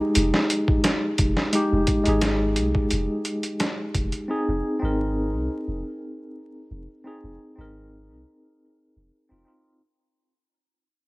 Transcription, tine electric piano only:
Already playing: G#3 D#4 G4 G#4
1.52 G#3 D#4 G4
2.03 G#3 D#4
2.09 G#4
4.28 C4 D#4 G#4
4.79 C4 D#4
4.85 A#4
7.04 C4 D#4 G#4
7.56 C4 D#4
7.61 A#4
9.29 C4 D#4 F4
9.45 C4 D#4 F4

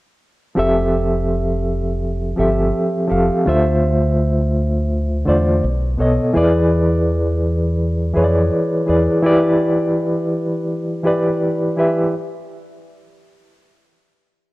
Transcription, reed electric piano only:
0.55 F3 C4 G4 A4 E5
2.36 F3 C4 G4 A4 E5
3.08 F3 C4 G4 A4 F5
3.45 D3 A3 F4 C5 E5
5.25 D3 A3 F4 C5 D5
5.98 B2 B3 A4 C#5 D#5
6.33 E3 E4 G#4 B4 D5
8.14 E3 E4 G#4 B4 C#5
8.24 D5
8.86 E3 E4 G#4 B4 D5
9.23 E3 E4 G4 B4 D5
11.03 E3 E4 G4 B4 D5
11.76 E3 E4 G4 B4 E5

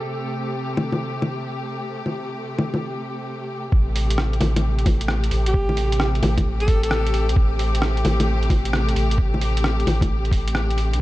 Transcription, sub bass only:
3.72 A1
4.41 A1
5.31 A1
6.22 A1
6.45 A1
7.29 C2
7.37 A1
8.04 A1
8.95 A1
9.86 A1
10.09 A1
10.92 C2

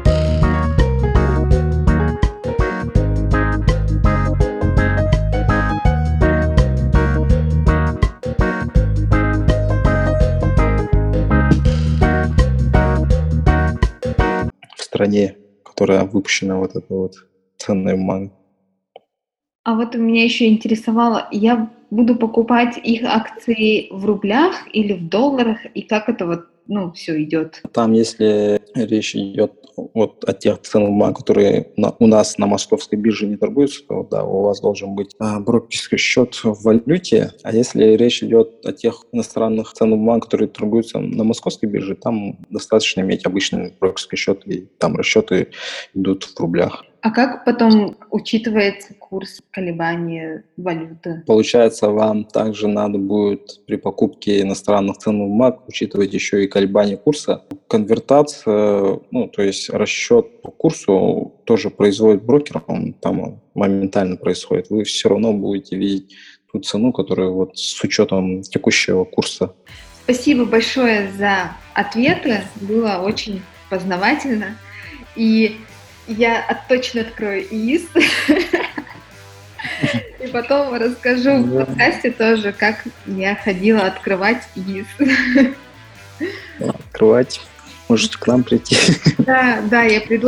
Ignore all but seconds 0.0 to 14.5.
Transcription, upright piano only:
0.05 F#3 A#3 D#4 D#5
0.54 C#5
0.78 A#4
1.03 G#4
1.28 F#4
1.52 F#4
2.00 G#4
2.48 A#4
2.95 G#3 C4 D#4
4.40 G#3 C4 D#4 G#4
4.61 C5
4.97 D#5
5.33 F#5
5.70 G#5
5.85 F#5
6.21 F#3 A#3 D#4 D#5
6.95 A#4
7.66 F#3 A#3 D#4
9.11 G#3 C4 D#4
9.48 D#5
9.70 C5
9.86 D#5
10.07 D#5
10.43 C5
10.59 A#4
10.79 G#4
10.92 G#3 C4 D#4
12.01 F#4 A#4 D#5 F#5
12.73 F#4 A#4 D#5 F#5
13.46 F#4 A#4 D#5 F#5
14.19 F#4 A#4 D#5 F#5

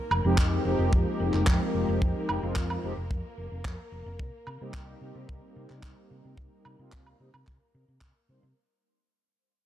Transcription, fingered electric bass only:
0.11 F1
0.24 F1
0.38 F2
0.65 F1
0.79 F1
0.93 F2
1.20 F1
1.34 F1
1.47 F2
1.74 F1
1.88 F1
2.02 F2
2.29 F1
2.43 F1
2.56 F2
2.84 F1
2.97 F1
3.11 F2
3.38 F1
3.52 F1
3.65 F2
3.92 F1
4.06 F1
4.20 C2
4.47 C3
4.61 C3
4.74 C2
5.01 C3
5.15 C3
5.29 C2
5.56 C3
5.70 C3
5.83 C2
6.11 C3
6.25 C3
6.38 C2
6.65 C3
6.79 C3
6.93 C2
7.20 C3
7.34 C3
7.48 C2
7.75 C3
7.88 C3
8.01 C2
8.29 C3
8.43 C3

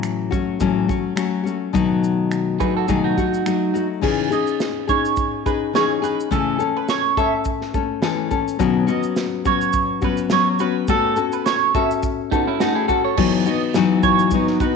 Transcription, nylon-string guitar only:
Already playing: A2 E3 F#3 A3 C#4 F#4
0.31 F#3 A3 C#4 F#4
0.60 A2 E3 F#3 A3 C#4 F#4
0.88 F#3 A3 C#4 F#4
1.16 F#3 A3 C#4 F#4
1.44 F#3 A3 C#4 F#4
1.73 B2 D#3 F#3 A3 D#4 F#4
2.59 F#3 A3 D#4 F#4
2.88 B2 D#3 F#3 A3 D#4 F#4
3.18 F#3 A3 D#4 F#4
3.46 F#3 A3 D#4 F#4
3.74 F#3 A3 D#4 F#4
4.01 C#3 E3 C#4 D#4 G#4
4.30 C#4 D#4 G#4
4.87 C#4 D#4 G#4
5.46 C#4 D#4 G#4
5.73 E3 C#4 D#4 G#4
6.02 C#4 D#4 G#4
6.31 C#3 E3 A3 C#4 A4
6.59 A3 C#4 A4
7.17 A3 C#4 A4
7.74 A3 C#4 A4
8.02 E3 A3 C#4 A4
8.31 A3 C#4 A4
8.59 B2 D#3 F#3 B3 C#4 F#4
8.87 F#3 B3 C#4 F#4
9.45 F#3 B3 C#4 F#4
10.02 F#3 B3 C#4 F#4
10.31 F#3 B3 C#4 F#4
10.60 F#3 B3 C#4 F#4
10.88 A3 C#4 F#4 A4
11.16 C#4 F#4 A4
11.75 C#4 F#4 A4
12.32 C#4 F#4 A4
12.61 A3 C#4 F#4 A4
12.88 C#4 F#4 A4
13.17 E3 F#3 B3 D#4 F#4
13.46 B3 D#4 F#4
13.75 E3 F#3 B3 D#4 F#4
14.33 F#3 B3 D#4 F#4
14.61 B3 D#4 F#4

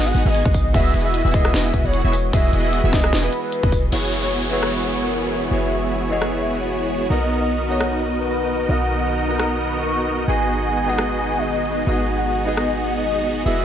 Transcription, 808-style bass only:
Already playing: G#1
0.15 G#1
0.26 G#1
0.45 G#1
0.74 E1
0.94 E1
1.25 E1
1.54 E1
1.74 E1
1.85 E1
2.04 E1
2.33 E1
2.53 E1
2.84 E1
3.13 E1
3.63 E1
3.92 F#1
5.51 F#1
7.10 B1
8.69 B1
10.28 G#1
11.87 G#1
13.46 E1

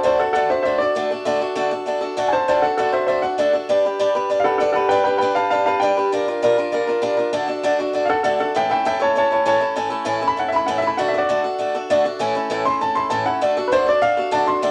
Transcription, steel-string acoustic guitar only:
0.03 D3 A3 D4 F#4 A4
0.19 D4 F#4 A4
0.35 D3 A3 D4 F#4 A4
0.50 D4 F#4 A4
0.65 A3 D4 F#4 A4
0.80 D4 F#4 A4
0.95 D3 A3 D4 F#4 A4
1.11 D4 F#4 A4
1.25 D3 A3 D4 F#4 A4
1.41 D4 F#4 A4
1.55 D3 A3 D4 F#4 A4
1.71 D4 F#4 A4
1.86 A3 D4 F#4 A4
2.01 D4 F#4 A4
2.17 D3 A3 D4 F#4 A4
2.32 D4 F#4 A4
2.48 D3 A3 D4 F#4 A4
2.63 D4 F#4 A4
2.78 D3 A3 D4 F#4 A4
2.92 D4 F#4 A4
3.08 A3 D4 F#4 A4
3.23 D4 F#4 A4
3.38 D3 A3 D4 F#4 A4
3.53 D4 F#4 A4
3.69 G3 D4 G4 B4
3.85 D4 G4 B4
3.99 G3 D4 G4 B4
4.15 D4 G4 B4
4.30 G3 D4 G4 B4
4.45 D4 G4 B4
4.60 G3 D4 G4 B4
4.75 D4 G4 B4
4.91 G3 D4 G4 B4
5.06 D4 G4 B4
5.21 G3 D4 G4 B4
5.36 D4 G4 B4
5.51 G3 D4 G4 B4
5.67 D4 G4 B4
5.82 G3 D4 G4 B4
5.97 D4 G4 B4
6.12 G3 D4 F4 A#4
6.28 D4 F4 A#4
6.42 G3 D4 F4 A#4
6.58 D4 F4 A#4
6.72 G3 D4 F4 A#4
6.87 D4 F4 A#4
7.02 G3 D4 F4 A#4
7.17 D4 F4 A#4
7.33 D3 A3 D4 F#4 A4
7.48 D4 F#4 A4
7.63 D3 A3 D4 F#4 A4
7.79 D4 F#4 A4
7.93 A3 D4 F#4 A4
8.08 D4 F#4 A4
8.24 D3 A3 D4 F#4 A4
8.39 D4 F#4 A4
8.55 A2 E3 A3 C#4 E4 A4
8.69 A3 C#4 E4 A4
8.85 A2 E3 A3 C#4 E4 A4
9.00 A3 C#4 E4 A4
9.15 A3 C#4 E4 A4
9.31 A3 C#4 E4 A4
9.45 A2 E3 A3 C#4 E4 A4
9.61 A3 C#4 E4 A4
9.76 A2 E3 A3 C#4 E4 A4
9.90 A3 C#4 E4 A4
10.05 A2 E3 A3 C#4 E4 A4
10.21 A3 C#4 E4 A4
10.36 A3 C#4 E4 A4
10.52 A3 C#4 E4 A4
10.68 A2 E3 A3 C#4 E4 A4
10.82 A3 C#4 E4 A4
10.98 D3 A3 D4 F#4 A4
11.14 D4 F#4 A4
11.29 D3 A3 D4 F#4 A4
11.44 D4 F#4 A4
11.59 A3 D4 F#4 A4
11.75 D4 F#4 A4
11.90 D3 A3 D4 F#4 A4
12.05 D4 F#4 A4
12.19 A2 E3 A3 C#4 E4 A4
12.35 A3 C#4 E4 A4
12.50 A2 E3 A3 C#4 E4 A4
12.66 A3 C#4 E4 A4
12.81 A3 C#4 E4 A4
12.95 A3 C#4 E4 A4
13.10 A2 E3 A3 C#4 E4 A4
13.26 A3 C#4 E4 A4
13.41 D3 A3 D4 F#4 A4
13.57 D4 F#4 A4
13.72 D3 A3 D4 F#4 A4
13.86 D4 F#4 A4
14.01 A3 D4 F#4 A4
14.17 D4 F#4 A4
14.31 D3 A3 D4 F#4 A4
14.46 D4 F#4 A4
14.62 D3 A3 D4 F#4 A4

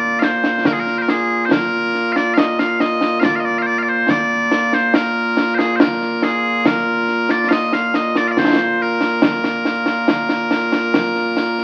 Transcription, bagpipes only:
Already playing: A#2 A#3 F4 D5
0.19 F5
0.24 C5
0.66 A#4
0.73 G#4
0.80 A#4
0.98 A#4 C5
1.09 G#4
1.45 C5
1.52 A#4
2.12 D5 F5
2.34 F5
2.39 D#5
2.59 F5
2.81 D#5
3.20 F5
3.24 D5
3.36 F5
3.40 D#5
3.45 D5
3.59 C5 F5
3.66 D5
3.79 F5
3.83 D5
3.89 C5
4.10 D5
4.74 C5
4.95 A#4
5.55 G#4 C5
5.76 C5
5.80 A#4
6.23 G#4
6.66 A#4
7.31 D5
7.49 D#5 F5
7.74 F5
7.96 D#5
8.18 D5
8.28 D5 F5
8.38 C5
8.82 A#4

